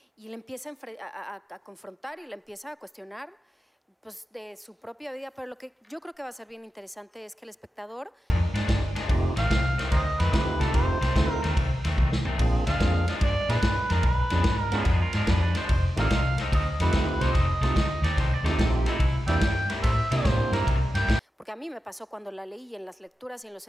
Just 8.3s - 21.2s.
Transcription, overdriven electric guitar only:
8.55 8.78 A#2 medium
8.55 8.78 F3 medium
8.55 8.77 G#3 medium
8.55 8.77 D4 medium
8.96 9.11 A#2 medium
8.96 9.10 F3 medium
8.96 9.10 G#3 medium
8.96 9.10 D4 medium
9.37 9.60 F2 medium
9.37 9.60 D#3 medium
9.37 9.59 A3 loud
9.37 9.59 C4 loud
9.79 10.01 F2 medium
9.79 10.01 D#3 medium
9.79 10.01 A3 medium
9.79 10.01 C4 medium
10.20 10.43 F2 medium
10.20 10.43 D#3 medium
10.20 10.42 A3 medium
10.20 10.42 C4 loud
10.61 10.84 F2 medium
10.61 10.84 D#3 medium
10.61 10.84 A3 medium
10.61 10.83 C4 medium
11.02 11.25 F2 medium
11.02 11.25 D#3 medium
11.02 11.24 A3 loud
11.02 11.24 C4 loud
11.43 11.66 F2 medium
11.43 11.66 D#3 medium
11.43 11.66 A3 medium
11.43 11.65 C4 medium
11.85 12.08 F2 medium
11.85 12.07 D#3 medium
11.85 12.07 A3 medium
11.85 12.07 C4 medium
12.26 12.41 F2 medium
12.26 12.40 D#3 medium
12.26 12.40 A3 medium
12.26 12.40 C4 medium
12.67 12.90 A#2 medium
12.67 12.90 F3 medium
12.67 12.90 G#3 medium
12.67 12.89 D4 medium
13.09 13.32 A#2 medium
13.09 13.31 F3 medium
13.09 13.31 G#3 medium
13.09 13.31 D4 medium
13.50 13.72 A#2 medium
13.50 13.72 F3 medium
13.50 13.72 G#3 medium
13.50 13.72 D4 medium
13.90 14.05 A#2 medium
13.90 14.05 F3 medium
13.90 14.05 G#3 medium
13.90 14.04 D4 medium
14.31 14.54 B2 medium
14.31 14.54 F3 medium
14.31 14.54 G#3 loud
14.31 14.54 D4 loud
14.74 14.97 B2 medium
14.74 14.96 F3 medium
14.74 14.96 G#3 medium
14.74 14.96 D4 medium
15.15 15.38 B2 medium
15.15 15.37 F3 medium
15.15 15.37 G#3 medium
15.15 15.37 D4 medium
15.56 15.70 B2 medium
15.56 15.70 F3 medium
15.56 15.70 G#3 medium
15.56 15.70 D4 medium
15.99 16.21 F3 medium
15.99 16.21 C4 medium
15.99 16.20 D#4 loud
15.99 16.20 A4 medium
16.40 16.62 F3 medium
16.40 16.62 C4 medium
16.40 16.62 D#4 medium
16.40 16.62 A4 medium
16.81 17.03 F3 medium
16.81 17.03 C4 medium
16.81 17.03 D#4 medium
16.81 17.03 A4 medium
17.22 17.45 F3 medium
17.22 17.45 C4 medium
17.22 17.44 D#4 medium
17.22 17.44 A4 medium
17.62 17.85 F3 medium
17.62 17.86 C4 medium
17.62 17.85 D#4 medium
17.62 17.85 A4 loud
18.04 18.27 F3 medium
18.04 18.27 C4 medium
18.04 18.27 D#4 medium
18.04 18.26 A4 medium
18.45 18.68 F3 medium
18.45 18.68 C4 medium
18.45 18.68 D#4 medium
18.45 18.68 A4 medium
18.87 19.02 F3 medium
18.87 19.01 C4 medium
18.87 19.01 D#4 medium
18.87 19.01 A4 medium
19.29 19.52 C3 medium
19.29 19.51 G3 medium
19.29 19.51 A#3 medium
19.29 19.51 E4 loud
19.70 19.93 C3 medium
19.70 19.93 G3 medium
19.70 19.92 A#3 medium
19.70 19.92 E4 medium
20.12 20.34 C3 medium
20.12 20.34 G3 medium
20.12 20.34 A#3 medium
20.12 20.34 E4 medium
20.53 20.76 C3 medium
20.53 20.76 G3 medium
20.53 20.75 A#3 medium
20.53 20.75 E4 medium
20.95 21.18 C3 medium
20.95 21.17 G3 medium
20.95 21.17 A#3 medium
20.95 21.17 E4 medium

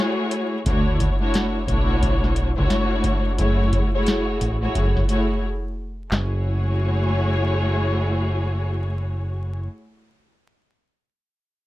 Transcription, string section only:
0.00 0.59 A3 loud
0.00 0.60 E4 loud
0.00 0.60 F#4 loud
0.00 0.60 G#4 medium
0.00 0.60 C#5 loud
0.66 1.16 A3 loud
0.66 1.16 D4 medium
0.66 1.16 E4 medium
0.66 1.16 F#4 medium
0.66 1.16 C#5 loud
1.20 1.65 A3 loud
1.20 1.65 D4 medium
1.20 1.65 E4 medium
1.20 1.65 F#4 medium
1.20 1.65 C#5 loud
1.67 2.48 A3 loud
1.67 2.49 D4 loud
1.67 2.49 E4 loud
1.67 2.49 F#4 medium
1.67 2.49 C#5 loud
2.57 3.33 A3 loud
2.57 3.33 D4 medium
2.57 3.33 E4 medium
2.57 3.33 F#4 loud
2.57 3.34 C#5 loud
3.38 3.89 A3 loud
3.38 3.89 E4 medium
3.38 3.89 F#4 medium
3.38 3.89 G#4 medium
3.38 3.89 C#5 loud
3.93 4.55 A3 loud
3.93 4.55 E4 medium
3.93 4.55 F#4 medium
3.93 4.55 G#4 medium
3.93 4.56 C#5 loud
4.61 5.05 A3 loud
4.61 5.06 E4 medium
4.61 5.06 F#4 medium
4.61 5.06 G#4 medium
4.61 5.06 C#5 loud
5.09 5.43 A3 medium
5.09 5.43 E4 medium
5.09 5.43 F#4 medium
5.09 5.43 G#4 medium
5.09 5.43 C#5 loud
6.11 9.60 A3 loud
6.11 9.60 E4 medium
6.11 9.60 F#4 medium
6.11 9.60 G#4 medium
6.11 9.60 C#5 loud

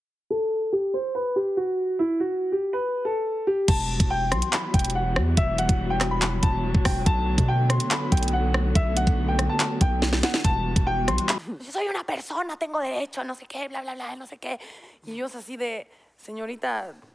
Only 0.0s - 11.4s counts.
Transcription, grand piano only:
0.30 0.70 A4 medium
0.72 0.93 G4 medium
0.94 1.14 C5 medium
1.15 1.35 B4 medium
1.36 1.56 G4 medium
1.57 1.97 F#4 medium
1.99 2.19 E4 medium
2.20 2.50 F#4 medium
2.52 2.72 G4 medium
2.73 3.03 B4 medium
3.05 3.45 A4 medium
3.47 3.67 G4 medium
3.68 4.08 A5 loud
4.10 4.30 G5 loud
4.32 4.52 C6 medium
4.53 4.73 B5 medium
4.74 4.94 G5 medium
4.95 5.35 F#5 medium
5.37 5.57 E5 medium
5.58 5.88 F#5 medium
5.90 6.10 G5 medium
6.11 6.41 B5 medium
6.43 6.83 A5 medium
6.85 7.05 G5 medium
7.06 7.46 A5 loud
7.48 7.68 G5 medium
7.70 7.90 C6 medium
7.91 8.11 B5 medium
8.12 8.32 G5 medium
8.33 8.73 F#5 medium
8.75 8.95 E5 medium
8.97 9.26 F#5 medium
9.28 9.48 G5 medium
9.49 9.79 A5 medium
9.81 10.21 G5 medium
10.23 10.43 F#5 medium
10.45 10.84 A5 loud
10.87 11.07 G5 loud
11.08 11.28 C6 medium
11.29 11.38 B5 medium

